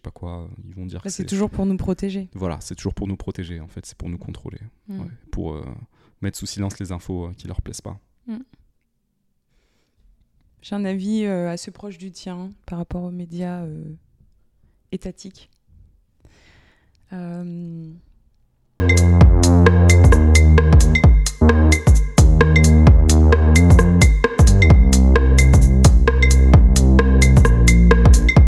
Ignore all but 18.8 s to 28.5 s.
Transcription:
Already playing: detuned saw bass F2
18.89 claves
18.97 open hi-hat, shaker
19.21 kick
19.43 open hi-hat, shaker
19.66 cross-stick
19.90 open hi-hat, claves, shaker
20.04 kick, shaker
20.12 detuned saw bass D#2, cross-stick, shaker
20.35 open hi-hat, claves, shaker
20.58 cross-stick
20.73 kick
20.81 open hi-hat, shaker
20.95 claves
21.04 kick
21.26 open hi-hat, shaker
21.41 detuned saw bass D#2
21.49 cross-stick
21.72 open hi-hat, claves, shaker
21.87 kick, shaker
21.95 shaker
22.18 detuned saw bass D#2, kick, open hi-hat, shaker
22.41 cross-stick
22.56 claves
22.64 open hi-hat, shaker
22.87 kick
23.10 open hi-hat, shaker
23.32 cross-stick
23.55 detuned saw bass F2, open hi-hat, claves, shaker
23.70 kick, shaker
23.79 cross-stick, shaker
24.02 kick, open hi-hat, claves, shaker
24.24 cross-stick
24.39 kick, shaker
24.47 detuned saw bass G2, open hi-hat, shaker
24.62 detuned saw bass D#2, claves
24.70 detuned saw bass C2, kick
24.93 open hi-hat, shaker
25.16 cross-stick
25.39 open hi-hat, claves, shaker
25.54 kick, shaker
25.62 shaker
25.85 detuned saw bass C2, kick, open hi-hat, shaker
26.08 cross-stick
26.22 claves
26.31 open hi-hat, shaker
26.54 kick
26.76 open hi-hat, shaker
26.99 cross-stick
27.22 open hi-hat, claves, shaker
27.37 kick, shaker
27.45 detuned saw bass A#1, cross-stick, shaker
27.68 open hi-hat, claves, shaker
27.91 cross-stick
28.05 kick
28.14 open hi-hat, shaker
28.29 claves
28.36 kick

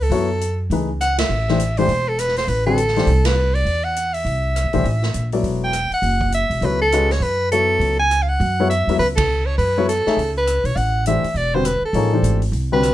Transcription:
0.03 soprano saxophone A4
0.10 upright bass F#2, grand piano F#3 B3 E4 A4 C#5, open hi-hat
0.41 closed hi-hat
0.70 upright bass C#2, grand piano E3 A3 D#4 G#4 B4, open hi-hat
1.01 soprano saxophone F#5, cross-stick, closed hi-hat
1.18 soprano saxophone E5, snare, ride
1.29 upright bass A1
1.48 grand piano E3 A3 D4 G4 C5, snare
1.60 closed hi-hat
1.77 grand piano E3 A3 D4 G4 C5, soprano saxophone C5, open hi-hat
1.88 upright bass E1, open hi-hat
2.09 soprano saxophone A4
2.18 soprano saxophone B4, cross-stick, closed hi-hat
2.28 snare
2.36 soprano saxophone C5, snare, open hi-hat
2.48 upright bass A1, soprano saxophone B4, open hi-hat
2.66 grand piano D3 G3 C4 F#4 B4, soprano saxophone A4
2.78 closed hi-hat
2.88 snare
2.96 grand piano E3 A3 D4 G4 C5, snare, open hi-hat
3.06 upright bass C2, open hi-hat
3.25 soprano saxophone B4, snare, ride
3.55 soprano saxophone D5, open hi-hat
3.65 upright bass E2, open hi-hat
3.84 soprano saxophone F#5
3.96 closed hi-hat
4.14 soprano saxophone E5, open hi-hat
4.25 upright bass C2, open hi-hat
4.56 cross-stick, closed hi-hat
4.64 upright bass D2
4.73 upright bass B1, grand piano E3 A3 D4 G4 C5, open hi-hat
4.84 upright bass A1, open hi-hat
5.03 snare
5.14 upright bass A#1, closed hi-hat
5.32 grand piano F#3 B3 E4 A4 D5, open hi-hat
5.43 upright bass E1, open hi-hat
5.64 soprano saxophone G5
5.73 cross-stick, closed hi-hat
5.90 soprano saxophone F#5, muted upright bass stroke, open hi-hat
6.02 upright bass F#1, open hi-hat
6.21 kick
6.32 soprano saxophone E5, closed hi-hat
6.50 upright bass E1, open hi-hat
6.61 upright bass C#2, grand piano F#3 B3 E4 A4 C#5, open hi-hat
6.65 soprano saxophone B4
6.82 soprano saxophone A4
6.92 grand piano G#3 C#4 F#4 B4 D#5, cross-stick, closed hi-hat
7.11 soprano saxophone C#5, snare, open hi-hat
7.20 upright bass F#2, soprano saxophone B4, open hi-hat
7.52 grand piano F#3 B3 E4 A4 C#5, soprano saxophone A4, closed hi-hat
7.79 upright bass C#2, open hi-hat
7.99 soprano saxophone G#5
8.11 cross-stick, closed hi-hat
8.22 soprano saxophone F5
8.29 soprano saxophone F#5
8.40 upright bass F#2, open hi-hat
8.60 grand piano F#3 B3 E4 A4 C#5
8.70 soprano saxophone E5, closed hi-hat
8.87 upright bass E2, grand piano F#3 B3 E4 A4 E5, open hi-hat
8.99 upright bass C#2, soprano saxophone B4, open hi-hat
9.16 soprano saxophone A4, kick, ride
9.46 soprano saxophone C#5
9.58 upright bass F#2, soprano saxophone B4, open hi-hat
9.77 grand piano F#3 B3 E4 A4 C#5
9.89 soprano saxophone A4, closed hi-hat
10.06 grand piano A3 D#4 G#4 C#5 E5, muted upright bass stroke, snare
10.17 upright bass C#2, open hi-hat
10.38 soprano saxophone B4
10.47 cross-stick, closed hi-hat
10.64 upright bass B1, soprano saxophone C#5, open hi-hat
10.76 upright bass A1, soprano saxophone F#5, open hi-hat
11.06 grand piano E3 A3 D4 G4 C5, soprano saxophone E5, closed hi-hat
11.24 muted upright bass stroke, open hi-hat
11.34 upright bass E1, soprano saxophone D5, open hi-hat
11.54 grand piano D3 G3 C4 F#4 B4, soprano saxophone C5
11.65 soprano saxophone B4, cross-stick, closed hi-hat
11.81 soprano saxophone A4, muted upright bass stroke
11.93 upright bass A1, grand piano F3 A#3 D#4 G#4 C#5, open hi-hat
12.13 grand piano E3 A3 D4 G4 C5
12.22 upright bass G#1, closed hi-hat
12.42 open hi-hat
12.52 upright bass C2, open hi-hat
12.72 grand piano D3 G3 C4 F#4 B4, soprano saxophone B4
12.83 cross-stick, closed hi-hat

